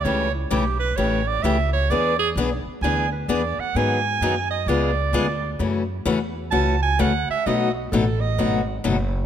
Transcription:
X:1
M:4/4
L:1/8
Q:"Swing" 1/4=130
K:Emix
V:1 name="Clarinet"
c E =G B c d e c | d G z2 g B d f | g3 ^d =d4 | z4 a g f e |
^d F A d2 z3 |]
V:2 name="Steel-string acoustic guitar"
[C,E,A,C=G] z [C,E,A,CG] z [C,E,A,CG] z [C,E,A,CG] z | [E,B,DG] z [E,B,DG] z [E,B,DG] z [E,B,DG] z | [^D,F,B,^DG] z [D,F,B,DG] z [C,G,B,^EG] z [C,G,B,EG] z | [C,E,A,CF] z [C,E,A,CF] z [C,E,A,CF] z [C,E,A,CF] z |
[B,,F,A,^DF] z [B,,F,A,DF] z [B,,F,A,DF] z [B,,F,A,DF] z |]
V:3 name="Upright bass" clef=bass
C,,2 B,,,2 A,,,2 C,,2 | E,,2 B,,, z D,,2 E,, z | G,,2 F,,2 C,,2 D,,2 | F,,2 E,,2 C,,2 D,, z |
B,,,2 A,,,2 G,,,2 F,,,2 |]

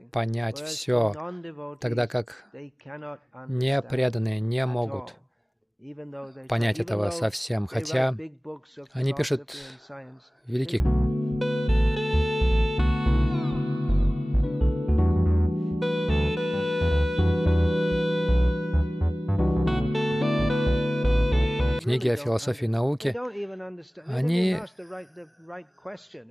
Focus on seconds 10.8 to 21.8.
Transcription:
X:1
M:4/4
L:1/16
Q:"Swing 16ths" 1/4=109
K:Bphr
V:1 name="Alto saxophone"
z4 B2 A2 A6 F2- | F4 z12 | z4 B2 A2 B8 | B12 z4 |
F2 A2 d2 B4 B2 A2 B2 |]
V:2 name="Tine electric piano"
z16 | z8 z2 [DB] A2 [A,F]2 z | z16 | z16 |
z16 |]
V:3 name="Tine electric piano"
[D,A,B,F]8 z6 [D,A,B,F]2 | [^C,D,A,B,E]8 z6 [E,G,DF]2- | [E,G,DF]6 z8 [E,G,DF]2 | [E,G,DF]8 z6 [E,G,DF]2 |
[D,A,B,EF]4 [D,A,B,E]8 z4 |]
V:4 name="Analog synth bass" clef=bass
B,,,2 z A,,, z2 A,,,2 z D,, z B,,, A,,, z C,, z | B,,,2 z F,,, z2 F,,,2 z A,,, z B,,, z D,, E,, =F,, | E,,2 z D,, z2 D,,2 z G,, z E,, D,, z =F,, z | E,,2 z B,,, z2 B,,,2 z D,, z E,, z G,, ^C,, =C,, |
B,,,2 z A,,, z A,,, z B,,, z2 A,,,2 B,,, z C,, z |]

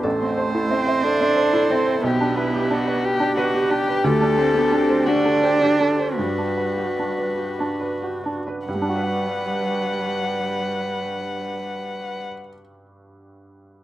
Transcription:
X:1
M:6/8
L:1/16
Q:3/8=52
K:G
V:1 name="Harp"
[EA] c a A e e A e c A e c | z B b2 d d2 d B2 d B | D2 c D A A D A G D A G | G B f G d d G d B G d B- |
B12- | B12 |]
V:2 name="Viola"
c12 | G12- | G12 | F8- F2 z2 |
B12- | B12 |]
V:3 name="Violin"
z6 A6 | G2 E2 F2 G2 F2 G2 | A6 F2 G2 A2 | B8- B z3 |
f12- | f12 |]
V:4 name="Felt piano"
A,,, C c E C c2 C c E C c | B,,, D B G D B2 D B G D B | D,, D c G D c2 D c G D c | G,, D B F D B2 D B F D B |
[G,,G,DFBf]12- | [G,,G,DFBf]12 |]
V:5 name="Cello"
A,4 C2 D4 C2 | B,8- B,2 z2 | A,2 C B, C2 D6 | G,6 z6 |
G,12- | G,12 |]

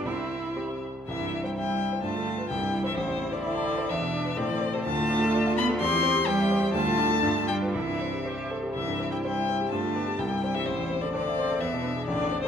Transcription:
X:1
M:2/4
L:1/16
Q:1/4=127
K:C
V:1 name="Violin"
e6 z2 | e3 g g4 | a4 g3 e | c3 d d4 |
e4 d3 c | a6 b2 | c'4 g4 | a6 g2 |
e6 z2 | e3 g g4 | a4 g3 e | c3 d d4 |
e4 d3 c |]
V:2 name="Grand piano"
C,,4 [CEG]4 | C,, G,, E c e g e c | G,, D, F B C,, G,, E c | A,,, E,, E c e a e c |
E,, B,, D B A,, E, C A | D,, A,, D A d f d A | E,, E, C G c e c G | D,, A,, D A G,, D, D B |
C,, G,, C G c e c G | C,, G,, C G c e c G | G,, D, B, G C,, G,, C G | A,,, E,, C A c e c A |
E,, B,, D ^G A,,, E,, C A |]
V:3 name="Viola"
E6 z2 | E4 E4 | F4 E4 | E8 |
D4 C4 | F8 | G4 G4 | F4 F4 |
E4 G2 A2 | E8 | F2 D2 E4 | E4 D2 C2 |
B,2 B,2 D4 |]
V:4 name="Cello" clef=bass
C4 z4 | E,3 G, G,4 | A,4 G,3 E, | C,3 D, D,4 |
E,4 D,3 C, | A,6 B,2 | C4 G,4 | A,6 G,2 |
E,6 z2 | E,3 G, G,4 | A,4 G,3 E, | C,3 D, D,4 |
E,4 D,3 C, |]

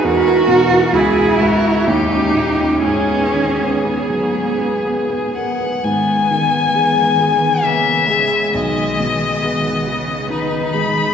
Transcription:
X:1
M:3/4
L:1/16
Q:1/4=66
K:G#m
V:1 name="Violin"
B2 A2 G2 A2 =G4 | G8- G2 f2 | g8 e4 | d8 B2 b2 |]
V:2 name="Viola"
A4 G2 F2 =G4 | G12 | B,2 B,6 A,2 G,2 | G,4 B,4 D4 |]
V:3 name="Grand piano" clef=bass
E,, E B,, E C,, E G,, E D,, C A,, C | G,, B, D, B, G, F, G, B B, B A B | G,,2 D,2 G,2 G2 B,2 G,2 | B,,,2 B,,2 G,2 G2 D2 G,2 |]
V:4 name="Cello" clef=bass
F4 E4 D4 | C4 B,6 z2 | D,4 E,2 D,2 C,4 | D,4 D,2 C,2 D,4 |]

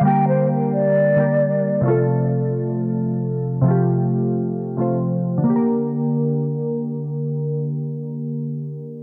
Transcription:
X:1
M:4/4
L:1/8
Q:1/4=133
K:Gm
V:1 name="Flute"
g c z d4- d | z8 | z8 | z8 |
z8 |]
V:2 name="Synth keys"
[D,G,B,GB]4- [D,G,B,GB] [D,G,B,GB]3 | [C,F,A,FA]8 | [C,F,A,FG]4- [C,F,A,FG] [C,F,A,Fc]3 | [D,B,GB]8- |
[D,B,GB]8 |]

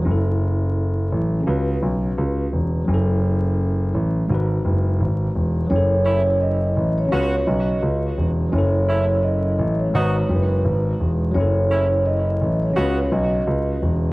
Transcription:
X:1
M:4/4
L:1/16
Q:"Swing 16ths" 1/4=85
K:F#dor
V:1 name="Vibraphone"
z16 | z16 | c4 d3 c3 d3 z3 | c4 d3 c3 B3 z3 |
c4 d3 c3 d3 z3 |]
V:2 name="Tine electric piano"
[F,CEA]8 [C,CFB]8 | [F,CEA]8 [G,DFB]8 | [F,CEA]8 [C,CFB]8 | [F,CEA]8 [G,DFB]8 |
[F,CEA]8 [C,CFB]8 |]
V:3 name="Horn section"
z16 | z16 | z2 [A,CE] z4 z [B,CF]2 z6 | z2 [A,CE] z4 z [B,DF]2 z6 |
z2 [A,CE] z4 z [B,CF]2 z6 |]
V:4 name="Grand piano" clef=bass
F,,,6 A,,,2 C,,2 B,,,2 C,,2 E,,,2 | F,,,6 A,,,2 G,,,2 F,,,2 G,,,2 E,,,2 | F,,,6 A,,,2 C,,2 B,,,2 C,,2 E,,,2 | F,,,6 A,,,2 G,,,2 F,,,2 G,,,2 E,,,2 |
F,,,6 A,,,2 C,,2 B,,,2 C,,2 E,,,2 |]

